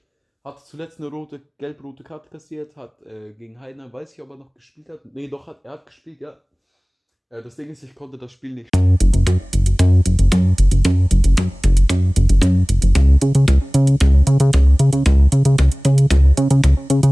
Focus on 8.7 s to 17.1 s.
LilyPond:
<<
  \new Staff \with { instrumentName = "Analog synth bass" } { \clef bass \time 4/4 \key cis \phrygian \tempo 4 = 114 fis,8 fis,,16 fis,,16 fis,16 r16 fis,,8 fis,8 fis,,16 fis,,16 fis,8 fis,,16 fis,,16 | fis,8 fis,,16 fis,,16 fis,16 r16 fis,,8 fis,8 fis,,16 fis,,16 fis,8 fis,,16 fis,,16 | cis,8 cis16 cis16 cis,16 r16 cis8 cis,8 cis16 cis16 cis,8 cis16 cis16 | cis,8 cis16 cis16 cis,16 r16 cis8 cis,8 cis16 cis16 cis,16 r16 cis16 cis16 | }
  \new DrumStaff \with { instrumentName = "Drums" } \drummode { \time 4/4 <hh bd>8 hh16 hh16 <hh bd>8 hh16 hh16 <hh bd>8 hh16 hh16 <hh bd>8 hh16 hh16 | <hh bd>8 hh16 hh16 <hh bd>8 <hh bd>16 hh16 <hh bd>8 hh16 hh16 <hh bd>8 hh16 hh16 | <hh bd>8 hh16 hh16 <hh bd>8 hh16 hh16 <hh bd>8 hh16 hh16 <hh bd>8 hh16 hh16 | <hh bd>8 hh16 hh16 <hh bd>16 hh16 <hh bd>16 hh16 <hh bd>8 hh16 hh16 <hh bd>8 hh16 hh16 | }
>>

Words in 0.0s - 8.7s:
Hat zuletzt eine rote, gelb-rote Karte kassiert, hat äh, gegen Heidenheim, weiß ich, ob er noch gespielt hat. Nee, doch, hat, er hat gespielt, ja. Äh, das Ding ist, ich konnte das Spiel nicht